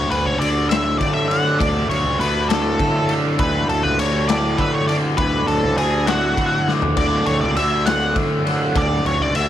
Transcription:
Already playing: overdriven electric guitar D2, lead electric guitar C#5
0.10 fingered electric bass D2, lead electric guitar B4, ride
0.25 fingered electric bass C#2, lead electric guitar C#5
0.39 fingered electric bass D2, overdriven electric guitar D3, lead electric guitar D5, ride
0.69 overdriven electric guitar A2, lead electric guitar E5, snare, ride
0.98 fingered electric bass D3, overdriven electric guitar A3, lead electric guitar D5, kick, ride
1.13 lead electric guitar E5
1.28 overdriven electric guitar D3, lead electric guitar F#5, ride
1.59 fingered electric bass D2, overdriven electric guitar D2, lead electric guitar D5, kick, ride
1.89 fingered electric bass D2, lead electric guitar C#5, ride
2.04 fingered electric bass C#2
2.18 fingered electric bass D2, overdriven electric guitar D3, lead electric guitar B4, ride
2.49 overdriven electric guitar A2, lead electric guitar A4, snare, ride
2.79 fingered electric bass D3, overdriven electric guitar A3, kick, ride
3.09 overdriven electric guitar D3, ride
3.39 fingered electric bass D2, overdriven electric guitar D2, lead electric guitar B4, kick, ride
3.68 fingered electric bass D2, lead electric guitar A4, ride
3.83 fingered electric bass C#2, lead electric guitar B4
3.98 fingered electric bass D2, overdriven electric guitar D3, lead electric guitar C#5, ride
4.28 overdriven electric guitar A2, lead electric guitar D5, snare, ride
4.58 fingered electric bass D3, overdriven electric guitar A3, lead electric guitar B4, kick, ride
4.74 lead electric guitar C#5
4.88 overdriven electric guitar D3, lead electric guitar D5, ride
5.17 fingered electric bass D2, overdriven electric guitar D2, lead electric guitar B4, kick, ride
5.47 fingered electric bass D2, lead electric guitar A4, ride
5.63 fingered electric bass C#2
5.77 fingered electric bass D2, overdriven electric guitar D3, lead electric guitar G#4, ride
6.07 overdriven electric guitar A2, lead electric guitar F#4, snare, ride
6.37 fingered electric bass D3, overdriven electric guitar A3, kick, ride
6.67 overdriven electric guitar D3, snare
6.82 floor tom
6.97 overdriven electric guitar D2, fingered electric bass D2, lead electric guitar D5, kick, crash
7.26 fingered electric bass D2, lead electric guitar C#5, ride
7.41 fingered electric bass C#2, lead electric guitar D5
7.56 fingered electric bass D2, overdriven electric guitar D3, lead electric guitar E5, ride
7.86 overdriven electric guitar A2, lead electric guitar F#5, snare, ride
8.15 fingered electric bass D3, overdriven electric guitar A3, kick, ride
8.45 overdriven electric guitar D3, ride
8.76 overdriven electric guitar D2, fingered electric bass D2, lead electric guitar D5, kick, ride
9.04 fingered electric bass D2, lead electric guitar C#5, ride
9.19 fingered electric bass C#2, lead electric guitar D5
9.35 fingered electric bass D2, overdriven electric guitar D3, lead electric guitar E5, ride

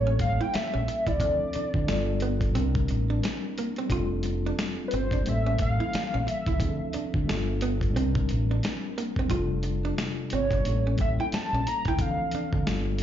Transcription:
Already playing: fingered electric bass A1, tine electric piano G3 A#3 C#4 E4 A4, analog synth lead C#5
0.07 hollow-body jazz guitar C#4
0.19 fingered electric bass A1, analog synth lead F5, muted hollow-body jazz guitar stroke, kick, closed hi-hat
0.41 hollow-body jazz guitar E4, analog synth lead G5
0.54 analog synth lead E5, muted fingered electric bass stroke, snare, closed hi-hat
0.74 fingered electric bass A#1, hollow-body jazz guitar C#4
0.88 muted hollow-body jazz guitar stroke, closed hi-hat
1.07 fingered electric bass C#2, hollow-body jazz guitar E4, analog synth lead D5, kick, closed hi-hat
1.19 fingered electric bass D2, tine electric piano F3 C4 D4 E4, kick, closed hi-hat
1.23 tine electric piano A4
1.53 hollow-body jazz guitar D4, muted fingered electric bass stroke, closed hi-hat
1.74 fingered electric bass D3, kick
1.86 fingered electric bass G1, tine electric piano G3 B3 D4 F4, snare, closed hi-hat
1.91 tine electric piano A4
2.20 hollow-body jazz guitar B3, closed hi-hat
2.41 kick, closed hi-hat
2.51 tine electric piano G3 C4, hollow-body jazz guitar C4
2.55 fingered electric bass C2, tine electric piano D4 E4, closed hi-hat
2.60 tine electric piano A#4
2.75 kick
2.88 fingered electric bass A1, muted hollow-body jazz guitar stroke, closed hi-hat
3.10 hollow-body jazz guitar D4
3.23 muted hollow-body jazz guitar stroke, snare, closed hi-hat
3.58 hollow-body jazz guitar A#3, closed hi-hat
3.76 hollow-body jazz guitar C4, closed hi-hat
3.86 tine electric piano G3 C4, kick
3.90 fingered electric bass F1, tine electric piano D4 F4, hollow-body jazz guitar F4, closed hi-hat
3.95 tine electric piano A4
4.23 muted hollow-body jazz guitar stroke, closed hi-hat
4.46 hollow-body jazz guitar D4
4.59 muted hollow-body jazz guitar stroke, snare, closed hi-hat
4.88 analog synth lead B4, closed hi-hat
4.93 fingered electric bass G1, hollow-body jazz guitar C4, analog synth lead C5
5.11 hollow-body jazz guitar D4, kick, closed hi-hat
5.21 tine electric piano G3 A#3
5.26 fingered electric bass A1, tine electric piano E3 C#4, analog synth lead E5, closed hi-hat
5.30 tine electric piano A4
5.46 hollow-body jazz guitar C#4
5.58 fingered electric bass A1, analog synth lead F5, muted hollow-body jazz guitar stroke, kick, closed hi-hat
5.80 hollow-body jazz guitar E4
5.93 muted fingered electric bass stroke, snare, closed hi-hat
6.14 fingered electric bass A#1, hollow-body jazz guitar C#4
6.27 analog synth lead E5, muted hollow-body jazz guitar stroke, closed hi-hat
6.46 fingered electric bass C#2, hollow-body jazz guitar E4, kick, closed hi-hat
6.58 fingered electric bass D2, tine electric piano F3 C4 D4 E4, kick, closed hi-hat
6.62 tine electric piano G#4
6.69 tine electric piano A4
6.93 hollow-body jazz guitar D4, muted fingered electric bass stroke, closed hi-hat
7.14 fingered electric bass D3, kick
7.25 tine electric piano G3 B3 D4 F4
7.29 fingered electric bass G1, tine electric piano A4, snare, closed hi-hat
7.61 hollow-body jazz guitar B3, closed hi-hat
7.81 kick, closed hi-hat
7.90 tine electric piano G3 C4
7.95 fingered electric bass C2, hollow-body jazz guitar C4, tine electric piano D4 E4, closed hi-hat
7.99 tine electric piano A#4
8.15 kick
8.29 fingered electric bass A1, muted hollow-body jazz guitar stroke, closed hi-hat
8.51 hollow-body jazz guitar D4
8.63 muted hollow-body jazz guitar stroke, snare, closed hi-hat
8.98 hollow-body jazz guitar A#3, closed hi-hat
9.16 hollow-body jazz guitar C4, kick
9.26 tine electric piano C3 G3, kick
9.30 fingered electric bass F1, tine electric piano D4 F4, hollow-body jazz guitar F4, closed hi-hat
9.34 tine electric piano A4
9.63 muted hollow-body jazz guitar stroke, closed hi-hat
9.85 hollow-body jazz guitar D4
9.98 muted hollow-body jazz guitar stroke, snare, closed hi-hat
10.30 fingered electric bass G1, hollow-body jazz guitar C4, closed hi-hat
10.35 analog synth lead C#5
10.51 hollow-body jazz guitar D4, kick, closed hi-hat
10.60 tine electric piano G3 A#3
10.64 fingered electric bass A1, tine electric piano C#4 E4, closed hi-hat
10.69 tine electric piano A4
10.87 hollow-body jazz guitar C#4
10.98 fingered electric bass A1, analog synth lead E5, muted hollow-body jazz guitar stroke, kick, closed hi-hat
11.20 hollow-body jazz guitar E4, analog synth lead G5
11.32 analog synth lead A5, muted fingered electric bass stroke, snare, closed hi-hat
11.53 fingered electric bass A#1, hollow-body jazz guitar C#4
11.67 analog synth lead A#5, muted hollow-body jazz guitar stroke, closed hi-hat
11.85 fingered electric bass C#2, hollow-body jazz guitar E4, analog synth lead G5, kick, closed hi-hat
11.97 fingered electric bass D2, tine electric piano E3 F3 C4 D4, analog synth lead F5, kick, closed hi-hat
12.01 tine electric piano A4
12.31 hollow-body jazz guitar D4, muted fingered electric bass stroke, closed hi-hat
12.53 fingered electric bass D3, kick
12.65 fingered electric bass G1, tine electric piano G3 A3 D4 F4, snare, closed hi-hat
12.69 tine electric piano B3 A4
12.98 closed hi-hat

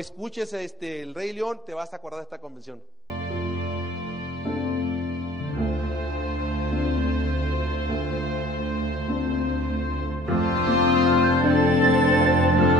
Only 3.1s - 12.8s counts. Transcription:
Already playing: double bass section F1, harp F2 C4 D4 A4 C5, cello section F2, viola section A3, grand piano C4 D4 A4, violin section F4 D5
3.30 grand piano F2
4.45 grand piano C4 D4 A4
5.39 harp D3
5.44 harp C4
5.48 harp D4
5.53 harp F4
5.57 grand piano D2, double bass section D2, cello section D2, viola section A3, violin section F4 C5
6.71 grand piano C4 D4 F4
7.89 grand piano D2
9.08 grand piano C4 D4 F4, flute section C6
10.27 double bass section F1, cello section F2, grand piano F2, harp F3, viola section A3, french horn section C4 D4, clarinet D4, violin section F4 C5, oboe A5, flute section D6
10.67 harp C4, grand piano C4
10.86 flute section D#6
11.04 harp F4, grand piano F4, flute section F6
11.24 flute section G6
11.44 viola section C4, violin section C4 A4, grand piano D4, harp C5, flute section A6
11.83 grand piano C4, harp D5
12.21 grand piano F4, harp C5
12.57 grand piano F2, harp F3, viola section A3, violin section D4 A4, flute section F6

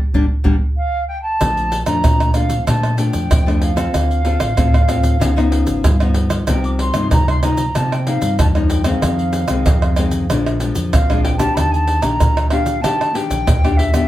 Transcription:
0.14 fingered electric bass G1, nylon-string guitar G3 A#3 D4, surdo
0.44 fingered electric bass G1, nylon-string guitar G3 A#3 D4, surdo
0.77 flute F5
1.07 flute G5
1.22 flute A5
1.41 fingered electric bass A#1, nylon-string guitar A#2 F3 A3 D4, pandeiro, tamborim, shaker, surdo
1.57 pandeiro, shaker
1.72 pandeiro, shaker
1.85 fingered electric bass F2, nylon-string guitar F3 A3 D4, flute A#5, pandeiro, tamborim, shaker
2.04 nylon-string guitar F2, fingered electric bass A#2, pandeiro, tamborim, shaker, surdo
2.20 pandeiro, tamborim, shaker
2.34 nylon-string guitar F3 A3 D4, flute F5, pandeiro, tamborim, shaker
2.50 pandeiro, shaker
2.66 nylon-string guitar A#2 F3 A3 D4, fingered electric bass A#2, flute A5, pandeiro, tamborim, shaker, surdo
2.83 pandeiro, tamborim, shaker
2.97 nylon-string guitar F3 A3 D4, flute G5, pandeiro, shaker
3.13 fingered electric bass F2, pandeiro, shaker
3.30 nylon-string guitar F2, fingered electric bass F2, pandeiro, tamborim, shaker, surdo
3.46 nylon-string guitar F3 A3 D4, pandeiro, tamborim, shaker
3.62 flute F5, pandeiro
3.76 nylon-string guitar C4 F4 A4, pandeiro, tamborim, shaker
3.93 fingered electric bass D2, nylon-string guitar D3, pandeiro, tamborim, shaker, surdo
4.11 pandeiro, shaker
4.25 nylon-string guitar C4 F4 A4, pandeiro
4.40 fingered electric bass A1, pandeiro, tamborim, shaker
4.57 fingered electric bass D2, nylon-string guitar A2 C4 F4 A4, pandeiro, tamborim, shaker, surdo
4.74 pandeiro, tamborim, shaker
4.88 nylon-string guitar C4 F4 A4, pandeiro, tamborim, shaker
5.03 pandeiro, shaker
5.20 fingered electric bass C#2, nylon-string guitar C#3 F3 B3 D#4, pandeiro, tamborim, shaker, surdo
5.36 nylon-string guitar F3 B3 D#4, pandeiro, tamborim, shaker
5.52 pandeiro
5.67 fingered electric bass G#1, pandeiro, shaker
5.84 fingered electric bass G2, pandeiro, tamborim, shaker, surdo
6.00 nylon-string guitar F3 B3 D#4, pandeiro, tamborim, shaker
6.14 pandeiro
6.30 pandeiro, tamborim, shaker
6.47 fingered electric bass C2, nylon-string guitar C3 F3 A#3 D#4, flute G5, pandeiro, tamborim, shaker, surdo
6.64 flute D6, pandeiro, shaker
6.79 flute C6, pandeiro
6.94 fingered electric bass G2, nylon-string guitar F3 A#3 D#4, pandeiro, tamborim, shaker
7.11 nylon-string guitar G2, fingered electric bass C3, flute A#5, pandeiro, tamborim, shaker, surdo
7.28 flute C6, pandeiro, tamborim, shaker
7.42 nylon-string guitar F3 A#3 D#4, flute A#5, pandeiro, tamborim, shaker
7.57 pandeiro, shaker
7.75 nylon-string guitar C3 F3 A#3 D#4, fingered electric bass C3, flute A5, pandeiro, tamborim, shaker, surdo
7.92 flute G5, pandeiro, tamborim, shaker
8.07 nylon-string guitar F3 A#3 D#4, flute F5, pandeiro
8.22 fingered electric bass G2, pandeiro, shaker
8.39 fingered electric bass E2, nylon-string guitar G2, flute A5, pandeiro, tamborim, shaker, surdo
8.55 nylon-string guitar F3 A#3 D#4, pandeiro, tamborim, shaker
8.70 flute G5, pandeiro, shaker
8.84 nylon-string guitar D#3 G#3 C4, flute F5, pandeiro, tamborim, shaker
9.02 fingered electric bass F2, nylon-string guitar F2, pandeiro, tamborim, shaker, surdo
9.19 pandeiro, shaker
9.33 pandeiro, shaker
9.48 fingered electric bass C2, nylon-string guitar D#3 G#3 C4, pandeiro, tamborim, shaker
9.66 fingered electric bass F2, nylon-string guitar C3, pandeiro, tamborim, shaker, surdo
9.82 pandeiro, tamborim, shaker
9.96 nylon-string guitar D#3 G#3 C4, pandeiro, tamborim, shaker
10.11 pandeiro, shaker
10.29 fingered electric bass A#1, nylon-string guitar A#2 F3 G#3 D4, pandeiro, tamborim, shaker, surdo
10.46 pandeiro, tamborim, shaker
10.60 nylon-string guitar F3 G#3 D4, pandeiro, shaker
10.75 fingered electric bass F2, pandeiro, shaker
10.93 fingered electric bass A#1, nylon-string guitar F2, flute F5, pandeiro, tamborim, shaker, surdo
11.09 nylon-string guitar F3 G#3 D4, pandeiro, tamborim, shaker
11.23 flute G5, pandeiro
11.37 nylon-string guitar A#3 D4 G4, flute A5, pandeiro, tamborim, shaker
11.54 fingered electric bass D#2, nylon-string guitar D#3, flute B5, pandeiro, tamborim, shaker, surdo
11.58 flute A5
11.71 flute G#5, pandeiro, shaker
11.75 flute A5
11.87 pandeiro
12.01 fingered electric bass A#1, nylon-string guitar A#3 D4 G4, flute A#5, pandeiro, tamborim, shaker
12.20 nylon-string guitar A#2, fingered electric bass D#3, pandeiro, tamborim, shaker, surdo
12.37 pandeiro, tamborim, shaker
12.50 nylon-string guitar A#3 D4 G4, flute F5, pandeiro, tamborim
12.66 pandeiro, shaker
12.81 nylon-string guitar D#3 A#3 D4 G4, fingered electric bass D#3, flute A5, pandeiro, tamborim, shaker, surdo
13.01 pandeiro, tamborim, shaker
13.13 nylon-string guitar A#3 D4 G4, flute G5 A5, pandeiro
13.30 fingered electric bass A#1, pandeiro, shaker
13.46 fingered electric bass D#2, nylon-string guitar A#2, pandeiro, tamborim, shaker, surdo
13.64 nylon-string guitar A#3 D4 G4, pandeiro, tamborim, shaker
13.77 flute E5, pandeiro
13.93 nylon-string guitar B3 D4 G4, pandeiro, tamborim, shaker

